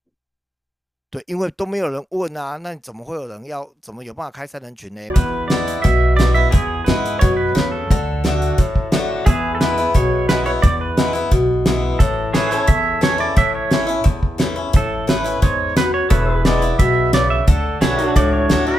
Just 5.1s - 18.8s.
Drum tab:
HH |x-xxx-x-|x-xxx-x-|x-xxx-x-|x-xxx-x-|
SD |--o---o-|--o---o-|--o---o-|--o---o-|
BD |o---o---|o---o---|o---oo--|o---o---|

HH |x-xxx-x-|x-xxx-x-|x-xxx-x-|x-xxx-x-|
SD |--o---o-|--o---o-|--o---o-|--o---o-|
BD |o---o---|o---o---|o---oo--|o---o---|

HH |x-xxx-x-|x-xxx-x-|
SD |--o---o-|--o---o-|
BD |o---o---|o---o---|